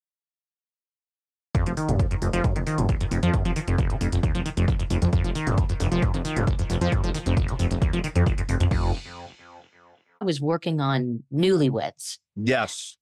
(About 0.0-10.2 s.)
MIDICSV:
0, 0, Header, 1, 4, 480
1, 0, Start_track
1, 0, Tempo, 447761
1, 1659, Time_signature, 4, 2, 24, 8
1, 10943, End_track
2, 0, Start_track
2, 0, Title_t, "Acid bass"
2, 0, Program_c, 0, 38
2, 1659, Note_on_c, 0, 41, 97
2, 1761, Note_off_c, 0, 41, 0
2, 1783, Note_on_c, 0, 53, 76
2, 1847, Note_off_c, 0, 53, 0
2, 1898, Note_on_c, 0, 51, 75
2, 2022, Note_on_c, 0, 42, 76
2, 2038, Note_off_c, 0, 51, 0
2, 2138, Note_on_c, 0, 41, 83
2, 2154, Note_off_c, 0, 42, 0
2, 2207, Note_off_c, 0, 41, 0
2, 2263, Note_on_c, 0, 41, 96
2, 2301, Note_off_c, 0, 41, 0
2, 2379, Note_on_c, 0, 41, 75
2, 2447, Note_off_c, 0, 41, 0
2, 2502, Note_on_c, 0, 53, 104
2, 2618, Note_on_c, 0, 41, 101
2, 2634, Note_off_c, 0, 53, 0
2, 2721, Note_off_c, 0, 41, 0
2, 2742, Note_on_c, 0, 51, 75
2, 2781, Note_off_c, 0, 51, 0
2, 2858, Note_on_c, 0, 51, 78
2, 2982, Note_on_c, 0, 42, 75
2, 2998, Note_off_c, 0, 51, 0
2, 3078, Note_off_c, 0, 42, 0
2, 3099, Note_on_c, 0, 29, 98
2, 3167, Note_off_c, 0, 29, 0
2, 3222, Note_on_c, 0, 41, 103
2, 3261, Note_off_c, 0, 41, 0
2, 3338, Note_on_c, 0, 41, 77
2, 3407, Note_off_c, 0, 41, 0
2, 3462, Note_on_c, 0, 53, 103
2, 3578, Note_on_c, 0, 41, 102
2, 3594, Note_off_c, 0, 53, 0
2, 3681, Note_off_c, 0, 41, 0
2, 3702, Note_on_c, 0, 53, 102
2, 3766, Note_off_c, 0, 53, 0
2, 3818, Note_on_c, 0, 51, 78
2, 3859, Note_off_c, 0, 51, 0
2, 3941, Note_on_c, 0, 41, 78
2, 4038, Note_off_c, 0, 41, 0
2, 4057, Note_on_c, 0, 29, 101
2, 4182, Note_on_c, 0, 53, 75
2, 4198, Note_off_c, 0, 29, 0
2, 4246, Note_off_c, 0, 53, 0
2, 4298, Note_on_c, 0, 41, 77
2, 4366, Note_off_c, 0, 41, 0
2, 4421, Note_on_c, 0, 29, 100
2, 4460, Note_off_c, 0, 29, 0
2, 4538, Note_on_c, 0, 39, 82
2, 4640, Note_off_c, 0, 39, 0
2, 4661, Note_on_c, 0, 53, 101
2, 4726, Note_off_c, 0, 53, 0
2, 4778, Note_on_c, 0, 51, 80
2, 4819, Note_off_c, 0, 51, 0
2, 4902, Note_on_c, 0, 41, 75
2, 4998, Note_off_c, 0, 41, 0
2, 5017, Note_on_c, 0, 29, 99
2, 5086, Note_off_c, 0, 29, 0
2, 5141, Note_on_c, 0, 41, 76
2, 5180, Note_off_c, 0, 41, 0
2, 5257, Note_on_c, 0, 41, 79
2, 5326, Note_off_c, 0, 41, 0
2, 5381, Note_on_c, 0, 29, 103
2, 5420, Note_off_c, 0, 29, 0
2, 5497, Note_on_c, 0, 41, 104
2, 5600, Note_off_c, 0, 41, 0
2, 5621, Note_on_c, 0, 53, 79
2, 5686, Note_off_c, 0, 53, 0
2, 5738, Note_on_c, 0, 51, 76
2, 5862, Note_on_c, 0, 42, 75
2, 5878, Note_off_c, 0, 51, 0
2, 5978, Note_on_c, 0, 41, 83
2, 5994, Note_off_c, 0, 42, 0
2, 6046, Note_off_c, 0, 41, 0
2, 6101, Note_on_c, 0, 41, 101
2, 6140, Note_off_c, 0, 41, 0
2, 6218, Note_on_c, 0, 41, 77
2, 6287, Note_off_c, 0, 41, 0
2, 6342, Note_on_c, 0, 53, 102
2, 6459, Note_on_c, 0, 41, 103
2, 6475, Note_off_c, 0, 53, 0
2, 6561, Note_off_c, 0, 41, 0
2, 6582, Note_on_c, 0, 51, 77
2, 6621, Note_off_c, 0, 51, 0
2, 6699, Note_on_c, 0, 51, 78
2, 6822, Note_on_c, 0, 42, 80
2, 6839, Note_off_c, 0, 51, 0
2, 6918, Note_off_c, 0, 42, 0
2, 6938, Note_on_c, 0, 29, 100
2, 7007, Note_off_c, 0, 29, 0
2, 7062, Note_on_c, 0, 41, 103
2, 7101, Note_off_c, 0, 41, 0
2, 7178, Note_on_c, 0, 41, 80
2, 7247, Note_off_c, 0, 41, 0
2, 7301, Note_on_c, 0, 53, 103
2, 7418, Note_on_c, 0, 41, 103
2, 7434, Note_off_c, 0, 53, 0
2, 7520, Note_off_c, 0, 41, 0
2, 7542, Note_on_c, 0, 53, 105
2, 7606, Note_off_c, 0, 53, 0
2, 7658, Note_on_c, 0, 51, 78
2, 7699, Note_off_c, 0, 51, 0
2, 7781, Note_on_c, 0, 41, 77
2, 7878, Note_off_c, 0, 41, 0
2, 7897, Note_on_c, 0, 29, 103
2, 8021, Note_on_c, 0, 53, 76
2, 8037, Note_off_c, 0, 29, 0
2, 8086, Note_off_c, 0, 53, 0
2, 8138, Note_on_c, 0, 41, 76
2, 8206, Note_off_c, 0, 41, 0
2, 8261, Note_on_c, 0, 29, 101
2, 8300, Note_off_c, 0, 29, 0
2, 8377, Note_on_c, 0, 39, 86
2, 8480, Note_off_c, 0, 39, 0
2, 8501, Note_on_c, 0, 53, 101
2, 8566, Note_off_c, 0, 53, 0
2, 8617, Note_on_c, 0, 51, 77
2, 8659, Note_off_c, 0, 51, 0
2, 8741, Note_on_c, 0, 41, 77
2, 8838, Note_off_c, 0, 41, 0
2, 8858, Note_on_c, 0, 29, 100
2, 8927, Note_off_c, 0, 29, 0
2, 8982, Note_on_c, 0, 41, 79
2, 9021, Note_off_c, 0, 41, 0
2, 9099, Note_on_c, 0, 41, 81
2, 9167, Note_off_c, 0, 41, 0
2, 9223, Note_on_c, 0, 29, 104
2, 9261, Note_off_c, 0, 29, 0
2, 9340, Note_on_c, 0, 41, 95
2, 9563, Note_off_c, 0, 41, 0
2, 10943, End_track
3, 0, Start_track
3, 0, Title_t, "Detuned saw bass"
3, 0, Program_c, 1, 39
3, 1783, Note_on_c, 1, 29, 77
3, 1859, Note_off_c, 1, 29, 0
3, 2022, Note_on_c, 1, 29, 77
3, 2099, Note_off_c, 1, 29, 0
3, 2378, Note_on_c, 1, 29, 96
3, 2460, Note_off_c, 1, 29, 0
3, 2502, Note_on_c, 1, 29, 78
3, 2579, Note_off_c, 1, 29, 0
3, 2741, Note_on_c, 1, 29, 78
3, 2818, Note_off_c, 1, 29, 0
3, 2982, Note_on_c, 1, 29, 81
3, 3059, Note_off_c, 1, 29, 0
3, 3338, Note_on_c, 1, 29, 93
3, 3420, Note_off_c, 1, 29, 0
3, 3462, Note_on_c, 1, 41, 77
3, 3539, Note_off_c, 1, 41, 0
3, 3701, Note_on_c, 1, 29, 78
3, 3778, Note_off_c, 1, 29, 0
3, 3942, Note_on_c, 1, 29, 78
3, 4019, Note_off_c, 1, 29, 0
3, 4298, Note_on_c, 1, 29, 93
3, 4380, Note_off_c, 1, 29, 0
3, 4421, Note_on_c, 1, 29, 83
3, 4498, Note_off_c, 1, 29, 0
3, 4661, Note_on_c, 1, 29, 79
3, 4738, Note_off_c, 1, 29, 0
3, 4901, Note_on_c, 1, 29, 80
3, 4978, Note_off_c, 1, 29, 0
3, 5258, Note_on_c, 1, 29, 92
3, 5340, Note_off_c, 1, 29, 0
3, 5382, Note_on_c, 1, 41, 81
3, 5459, Note_off_c, 1, 41, 0
3, 5622, Note_on_c, 1, 29, 75
3, 5699, Note_off_c, 1, 29, 0
3, 5862, Note_on_c, 1, 29, 77
3, 5939, Note_off_c, 1, 29, 0
3, 6219, Note_on_c, 1, 29, 95
3, 6300, Note_off_c, 1, 29, 0
3, 6342, Note_on_c, 1, 29, 82
3, 6419, Note_off_c, 1, 29, 0
3, 6582, Note_on_c, 1, 29, 81
3, 6659, Note_off_c, 1, 29, 0
3, 6822, Note_on_c, 1, 29, 83
3, 6899, Note_off_c, 1, 29, 0
3, 7178, Note_on_c, 1, 29, 94
3, 7260, Note_off_c, 1, 29, 0
3, 7302, Note_on_c, 1, 41, 82
3, 7379, Note_off_c, 1, 41, 0
3, 7542, Note_on_c, 1, 29, 78
3, 7619, Note_off_c, 1, 29, 0
3, 7782, Note_on_c, 1, 29, 79
3, 7859, Note_off_c, 1, 29, 0
3, 8138, Note_on_c, 1, 29, 93
3, 8220, Note_off_c, 1, 29, 0
3, 8262, Note_on_c, 1, 29, 81
3, 8339, Note_off_c, 1, 29, 0
3, 8502, Note_on_c, 1, 29, 80
3, 8579, Note_off_c, 1, 29, 0
3, 8742, Note_on_c, 1, 41, 80
3, 8819, Note_off_c, 1, 41, 0
3, 9098, Note_on_c, 1, 29, 94
3, 9180, Note_off_c, 1, 29, 0
3, 9222, Note_on_c, 1, 41, 81
3, 9299, Note_off_c, 1, 41, 0
3, 9339, Note_on_c, 1, 29, 94
3, 9562, Note_off_c, 1, 29, 0
3, 10943, End_track
4, 0, Start_track
4, 0, Title_t, "Drums"
4, 1658, Note_on_c, 9, 36, 111
4, 1658, Note_on_c, 9, 42, 67
4, 1765, Note_off_c, 9, 36, 0
4, 1765, Note_off_c, 9, 42, 0
4, 1782, Note_on_c, 9, 42, 68
4, 1889, Note_off_c, 9, 42, 0
4, 1898, Note_on_c, 9, 46, 100
4, 2005, Note_off_c, 9, 46, 0
4, 2022, Note_on_c, 9, 42, 66
4, 2129, Note_off_c, 9, 42, 0
4, 2138, Note_on_c, 9, 36, 120
4, 2139, Note_on_c, 9, 42, 70
4, 2245, Note_off_c, 9, 36, 0
4, 2246, Note_off_c, 9, 42, 0
4, 2261, Note_on_c, 9, 42, 67
4, 2369, Note_off_c, 9, 42, 0
4, 2377, Note_on_c, 9, 46, 104
4, 2485, Note_off_c, 9, 46, 0
4, 2501, Note_on_c, 9, 42, 69
4, 2608, Note_off_c, 9, 42, 0
4, 2617, Note_on_c, 9, 42, 68
4, 2618, Note_on_c, 9, 36, 120
4, 2724, Note_off_c, 9, 42, 0
4, 2725, Note_off_c, 9, 36, 0
4, 2741, Note_on_c, 9, 42, 68
4, 2848, Note_off_c, 9, 42, 0
4, 2858, Note_on_c, 9, 46, 102
4, 2965, Note_off_c, 9, 46, 0
4, 2981, Note_on_c, 9, 42, 67
4, 3089, Note_off_c, 9, 42, 0
4, 3097, Note_on_c, 9, 42, 67
4, 3098, Note_on_c, 9, 36, 118
4, 3204, Note_off_c, 9, 42, 0
4, 3205, Note_off_c, 9, 36, 0
4, 3221, Note_on_c, 9, 42, 69
4, 3329, Note_off_c, 9, 42, 0
4, 3337, Note_on_c, 9, 46, 105
4, 3444, Note_off_c, 9, 46, 0
4, 3461, Note_on_c, 9, 42, 69
4, 3568, Note_off_c, 9, 42, 0
4, 3576, Note_on_c, 9, 42, 68
4, 3577, Note_on_c, 9, 36, 118
4, 3683, Note_off_c, 9, 42, 0
4, 3685, Note_off_c, 9, 36, 0
4, 3701, Note_on_c, 9, 42, 70
4, 3808, Note_off_c, 9, 42, 0
4, 3817, Note_on_c, 9, 46, 105
4, 3924, Note_off_c, 9, 46, 0
4, 3941, Note_on_c, 9, 42, 68
4, 4048, Note_off_c, 9, 42, 0
4, 4057, Note_on_c, 9, 42, 71
4, 4058, Note_on_c, 9, 36, 123
4, 4164, Note_off_c, 9, 42, 0
4, 4165, Note_off_c, 9, 36, 0
4, 4181, Note_on_c, 9, 42, 68
4, 4288, Note_off_c, 9, 42, 0
4, 4298, Note_on_c, 9, 46, 108
4, 4405, Note_off_c, 9, 46, 0
4, 4421, Note_on_c, 9, 42, 70
4, 4528, Note_off_c, 9, 42, 0
4, 4538, Note_on_c, 9, 36, 125
4, 4538, Note_on_c, 9, 42, 69
4, 4645, Note_off_c, 9, 36, 0
4, 4645, Note_off_c, 9, 42, 0
4, 4662, Note_on_c, 9, 42, 70
4, 4769, Note_off_c, 9, 42, 0
4, 4778, Note_on_c, 9, 46, 105
4, 4885, Note_off_c, 9, 46, 0
4, 4901, Note_on_c, 9, 42, 70
4, 5008, Note_off_c, 9, 42, 0
4, 5018, Note_on_c, 9, 36, 121
4, 5018, Note_on_c, 9, 46, 63
4, 5125, Note_off_c, 9, 36, 0
4, 5125, Note_off_c, 9, 46, 0
4, 5141, Note_on_c, 9, 42, 70
4, 5249, Note_off_c, 9, 42, 0
4, 5257, Note_on_c, 9, 46, 109
4, 5364, Note_off_c, 9, 46, 0
4, 5380, Note_on_c, 9, 42, 68
4, 5488, Note_off_c, 9, 42, 0
4, 5497, Note_on_c, 9, 42, 67
4, 5498, Note_on_c, 9, 36, 123
4, 5604, Note_off_c, 9, 42, 0
4, 5605, Note_off_c, 9, 36, 0
4, 5621, Note_on_c, 9, 42, 68
4, 5728, Note_off_c, 9, 42, 0
4, 5737, Note_on_c, 9, 46, 105
4, 5845, Note_off_c, 9, 46, 0
4, 5861, Note_on_c, 9, 42, 68
4, 5969, Note_off_c, 9, 42, 0
4, 5977, Note_on_c, 9, 42, 70
4, 5978, Note_on_c, 9, 36, 126
4, 6085, Note_off_c, 9, 36, 0
4, 6085, Note_off_c, 9, 42, 0
4, 6102, Note_on_c, 9, 42, 66
4, 6209, Note_off_c, 9, 42, 0
4, 6217, Note_on_c, 9, 46, 109
4, 6324, Note_off_c, 9, 46, 0
4, 6341, Note_on_c, 9, 42, 70
4, 6449, Note_off_c, 9, 42, 0
4, 6457, Note_on_c, 9, 42, 68
4, 6458, Note_on_c, 9, 36, 127
4, 6564, Note_off_c, 9, 42, 0
4, 6565, Note_off_c, 9, 36, 0
4, 6581, Note_on_c, 9, 42, 69
4, 6688, Note_off_c, 9, 42, 0
4, 6697, Note_on_c, 9, 46, 112
4, 6805, Note_off_c, 9, 46, 0
4, 6822, Note_on_c, 9, 42, 70
4, 6929, Note_off_c, 9, 42, 0
4, 6938, Note_on_c, 9, 36, 127
4, 6938, Note_on_c, 9, 42, 69
4, 7045, Note_off_c, 9, 36, 0
4, 7045, Note_off_c, 9, 42, 0
4, 7061, Note_on_c, 9, 42, 68
4, 7168, Note_off_c, 9, 42, 0
4, 7178, Note_on_c, 9, 46, 109
4, 7285, Note_off_c, 9, 46, 0
4, 7302, Note_on_c, 9, 42, 68
4, 7409, Note_off_c, 9, 42, 0
4, 7418, Note_on_c, 9, 36, 122
4, 7418, Note_on_c, 9, 42, 66
4, 7525, Note_off_c, 9, 36, 0
4, 7525, Note_off_c, 9, 42, 0
4, 7541, Note_on_c, 9, 42, 66
4, 7649, Note_off_c, 9, 42, 0
4, 7658, Note_on_c, 9, 46, 108
4, 7765, Note_off_c, 9, 46, 0
4, 7782, Note_on_c, 9, 42, 65
4, 7889, Note_off_c, 9, 42, 0
4, 7898, Note_on_c, 9, 36, 126
4, 7899, Note_on_c, 9, 42, 69
4, 8005, Note_off_c, 9, 36, 0
4, 8006, Note_off_c, 9, 42, 0
4, 8022, Note_on_c, 9, 42, 65
4, 8129, Note_off_c, 9, 42, 0
4, 8138, Note_on_c, 9, 46, 107
4, 8245, Note_off_c, 9, 46, 0
4, 8262, Note_on_c, 9, 42, 67
4, 8369, Note_off_c, 9, 42, 0
4, 8378, Note_on_c, 9, 36, 127
4, 8378, Note_on_c, 9, 42, 65
4, 8485, Note_off_c, 9, 36, 0
4, 8486, Note_off_c, 9, 42, 0
4, 8502, Note_on_c, 9, 42, 66
4, 8609, Note_off_c, 9, 42, 0
4, 8618, Note_on_c, 9, 46, 109
4, 8725, Note_off_c, 9, 46, 0
4, 8741, Note_on_c, 9, 42, 65
4, 8849, Note_off_c, 9, 42, 0
4, 8858, Note_on_c, 9, 36, 127
4, 8859, Note_on_c, 9, 46, 64
4, 8966, Note_off_c, 9, 36, 0
4, 8966, Note_off_c, 9, 46, 0
4, 8982, Note_on_c, 9, 42, 67
4, 9090, Note_off_c, 9, 42, 0
4, 9099, Note_on_c, 9, 46, 112
4, 9206, Note_off_c, 9, 46, 0
4, 9223, Note_on_c, 9, 42, 67
4, 9330, Note_off_c, 9, 42, 0
4, 9339, Note_on_c, 9, 36, 113
4, 9339, Note_on_c, 9, 49, 88
4, 9446, Note_off_c, 9, 36, 0
4, 9446, Note_off_c, 9, 49, 0
4, 10943, End_track
0, 0, End_of_file